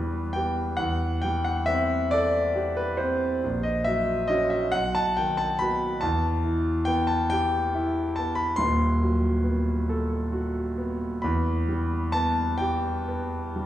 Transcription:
Already playing: E2 G3 B4
0.33 B3 G4 G5
0.77 E2 F#5
1.22 G3 G5
1.45 F#5
1.66 C4 E5
2.11 A4 D5
2.55 G4
2.77 B4
2.97 C4 C5
3.44 A#1
3.63 D#5
3.84 F#3 E5
4.27 C#4 F#4 D#5
4.50 E5
4.72 B1 F#5
4.95 A5
5.17 D#3 G5
5.37 A5
5.59 B3 F#4 B5
6.01 E2 A5
6.44 E3
6.85 B3 G5
7.07 A5
7.30 G4 G5
7.75 E4
8.16 B3 A5
8.35 B5
8.56 D#1 D#2 C6
9.02 F#3
9.43 B3
9.89 A4
10.32 F#4
10.78 B3
11.22 E2 B5
11.69 G3
12.12 B3 A5
12.58 G4 G5
13.08 B3
13.56 G3

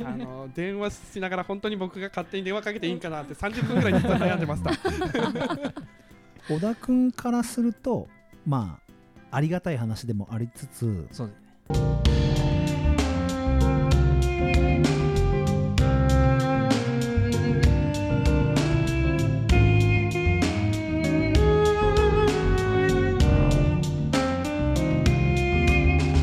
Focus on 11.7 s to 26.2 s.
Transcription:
Already playing: D3 G3 C4 F4 A#4
11.74 A#1 D5, closed hi-hat
12.05 F1 D3 G3 C4 D4 F4 A#4, kick, crash
12.36 closed hi-hat
12.52 F2
12.67 muted upright bass stroke, closed hi-hat
12.84 D2
12.98 C4, snare, closed hi-hat
13.15 F2
13.29 muted upright bass stroke, closed hi-hat
13.46 C2
13.60 D3 G3 C4 F4 A#4, closed hi-hat
13.77 F1
13.91 C2 F4, kick, closed hi-hat
14.22 muted upright bass stroke, closed hi-hat
14.38 D#2 D3 G3 C4 F4 C5
14.54 D3 G3 C4 F4 C5, muted upright bass stroke, kick, closed hi-hat
14.68 D#2
14.84 G4, snare, closed hi-hat
15.00 D#2
15.15 F1, closed hi-hat
15.32 D3 G3 C4 F4 C5
15.47 G2, closed hi-hat
15.78 C2 D3 G3 C4 F4 A#4, kick, closed hi-hat
16.09 closed hi-hat
16.24 C3
16.39 muted upright bass stroke, closed hi-hat
16.54 A2
16.71 A#3, snare, closed hi-hat
16.86 C3
17.01 muted upright bass stroke, closed hi-hat
17.16 G2
17.32 D3 G3 C4 F4 A#4, closed hi-hat
17.48 C2
17.63 G2 D4, kick, closed hi-hat
17.94 muted upright bass stroke, closed hi-hat
18.09 A#1 D3 G3 C4 F4 A#4
18.25 D3 G3 C4 F4 A#4, muted upright bass stroke, kick, closed hi-hat
18.40 A#1
18.56 E4, snare, closed hi-hat
18.71 A#1
18.86 C2, closed hi-hat
19.03 D3 G3 C4 F4 C5
19.18 A1, closed hi-hat
19.49 G#1 D#3 F#3 G#3 C#4 F4 A#4, kick, closed hi-hat
19.80 closed hi-hat
19.95 G#2
20.10 muted upright bass stroke, closed hi-hat
20.14 F4
20.25 F2
20.42 D#4, snare, closed hi-hat
20.56 G#2
20.72 muted upright bass stroke, closed hi-hat
20.88 D#2
21.03 D#3 G#3 C#4 F#4 C#5, closed hi-hat
21.18 G#1
21.35 D#2 G#4, kick, closed hi-hat
21.65 muted upright bass stroke, closed hi-hat
21.81 F#1 D#3 G#3 C#4 F#4 C5
21.97 D#3 G#3 C#4 F#4 A#4, kick, closed hi-hat
22.12 F#1
22.28 F#4, snare, closed hi-hat
22.43 F#1
22.58 G#1, closed hi-hat
22.74 D#3 G#3 C#4 F#4 C5
22.89 F#1, closed hi-hat
23.20 F1 D3 G3 C4 D4 F4 A#4, kick, closed hi-hat
23.51 closed hi-hat
23.66 F2
23.82 muted upright bass stroke, closed hi-hat
23.98 D2
24.13 C4, snare, closed hi-hat
24.28 F2
24.44 D4, muted upright bass stroke, closed hi-hat
24.59 C2
24.75 D#3 G3 C4 D#4 F4 C5, closed hi-hat
24.91 F1
25.06 C2 F4, kick, closed hi-hat
25.36 muted upright bass stroke, closed hi-hat
25.52 D#2 D3 G3 C4 F4 G4
25.67 D3 G3 C4 F4 G4, muted upright bass stroke, kick, closed hi-hat
25.84 D#2
25.99 snare
26.14 D#2, snare

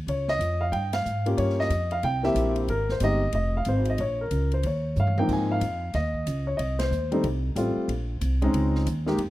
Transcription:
0.07 C#2 C#5, ride
0.28 D#5, snare
0.39 F2, hi-hat pedal, ride
0.61 F5
0.72 G2 G5, ride
0.93 F5, snare, ride
1.05 G#2, hi-hat pedal
1.26 A#3 C#4 F4 G4, ride
1.38 G2 C#5, ride
1.50 snare
1.60 D#5, snare
1.70 F2, hi-hat pedal, ride
1.91 F5, ride
2.03 C2 G5, ride
2.23 A#3 C4 E4 G4 E5, snare
2.34 A#1, hi-hat pedal, ride
2.56 ride
2.68 G#1 A#4, ride
2.89 C5, snare
3.00 G1 G#3 C4 D#4 G4 D#5, hi-hat pedal, ride
3.33 F1 D#5, ride
3.57 F5
3.65 G#1 C5, hi-hat pedal, ride
3.85 ride
3.90 D#5
3.98 A#1 C#5, ride
4.21 A#4
4.31 C#2, hi-hat pedal, ride
4.52 C5, ride
4.63 D#2 C#5, ride
4.96 G2 F5, hi-hat pedal, high tom
5.07 mid tom
5.18 G#2 F3 A#3 C4 D#4 G5, mid tom
5.28 G#2, kick, crash
5.33 G#5
5.52 F5
5.61 F2, hi-hat pedal, ride
5.94 D#2 D#5, snare, ride
6.14 kick
6.27 C#2, hi-hat pedal, ride
6.47 C#5
6.57 C2 D#5, ride
6.79 C5, snare, ride
6.91 D#2, hi-hat pedal
7.12 G3 A3 C4 D#4, ride
7.24 C2, ride
7.55 A1 G3 A3 C4 F4, hi-hat pedal, ride
7.76 muted upright bass stroke
7.88 A#1, ride
8.21 C2, hi-hat pedal, ride
8.42 G#3 C4 C#4 D#4, ride
8.53 C#2, ride
8.75 snare
8.86 D#2, hi-hat pedal, ride
9.06 G#3 A#3 D#4 G4, snare
9.18 F2, ride

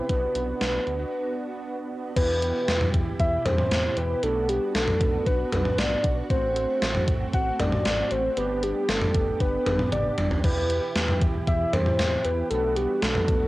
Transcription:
0.09 B1 B3 D4 F#4 B4, kick, closed hi-hat
0.35 B1, closed hi-hat
0.61 B1, snare, closed hi-hat
0.87 D2, closed hi-hat
2.16 E2 B2 E3 E4 G4 B4, kick, closed hi-hat, crash
2.42 closed hi-hat
2.68 E2, snare, closed hi-hat
2.81 mid tom
2.94 E2, kick, closed hi-hat
3.20 E2 E5, kick, closed hi-hat
3.46 E2 C5, closed hi-hat, mid tom, cowbell
3.58 mid tom
3.71 E2, snare, closed hi-hat
3.97 E2 B4, closed hi-hat
4.23 B1 B3 D4 F#4 A4, closed hi-hat
4.49 G4, closed hi-hat
4.75 B1 A4, snare, closed hi-hat
4.88 mid tom
5.01 B1, kick, closed hi-hat
5.27 B1 B4, kick, closed hi-hat
5.52 B1 B4, closed hi-hat, mid tom, cowbell
5.65 mid tom
5.78 B1 D5, snare, closed hi-hat
6.04 B1, kick, closed hi-hat
6.30 A1 A3 C4 F#4 C5, kick, closed hi-hat
6.56 closed hi-hat
6.82 A1, snare, closed hi-hat
6.95 mid tom
7.08 A1, kick, closed hi-hat
7.33 A1 F#5, kick, closed hi-hat
7.59 A1 D5, closed hi-hat, mid tom, cowbell
7.72 mid tom
7.85 A1, snare, closed hi-hat
8.11 A1 C5, closed hi-hat
8.37 G1 B3 D4 G4 B4, closed hi-hat
8.63 G4, closed hi-hat
8.89 G1 A4, snare, closed hi-hat
9.01 mid tom
9.14 G1, kick, closed hi-hat
9.40 G1 B4, kick, closed hi-hat
9.66 G1 B4, closed hi-hat, mid tom, cowbell
9.79 mid tom
9.92 G1 D5, closed hi-hat, high tom
10.18 G1, closed hi-hat, mid tom
10.31 floor tom
10.44 E2 B2 E3 E4 G4 B4, kick, crash
10.70 closed hi-hat
10.96 E2, snare, closed hi-hat
11.08 mid tom
11.21 E2, kick, closed hi-hat
11.47 E2 E5, kick, closed hi-hat
11.73 E2 C5, closed hi-hat, mid tom, cowbell
11.86 mid tom
11.99 E2, snare, closed hi-hat
12.25 E2 B4, closed hi-hat
12.50 B1 B3 D4 F#4 A4, closed hi-hat
12.76 G4, closed hi-hat
13.02 B1 A4, snare, closed hi-hat
13.15 mid tom
13.28 B1, kick, closed hi-hat

